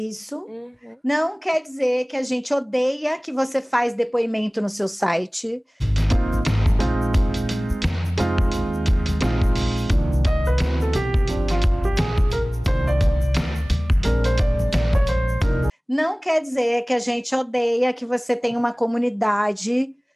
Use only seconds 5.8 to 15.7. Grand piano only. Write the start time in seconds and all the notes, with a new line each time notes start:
6.10 A#3 C4 D#4 F4
6.79 G#3 C4 D#4 F4
8.17 G#3 C4 D#4 F4
9.21 G#3 C4 D#4 F4
9.90 D#3 F3 A#3 D4
10.27 D#5
10.47 B4
10.60 E3 B3 C4 F#4
10.82 A4
10.96 G4
11.29 F3 C4 D4
11.51 F4
11.85 G4
11.99 G#4
12.33 A#4
12.66 D#3 F3 A#3 D4 C5
12.87 D5
14.04 G#3 C4 D4 A#4
14.25 C5
14.40 D5
14.74 D5
14.95 C#5
15.09 C5
15.43 F3 A#3 D4 D#4 A#4
15.64 G#4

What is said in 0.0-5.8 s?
isso, uhum. não quer dizer que a gente odeia que você faz depoimento no seu site,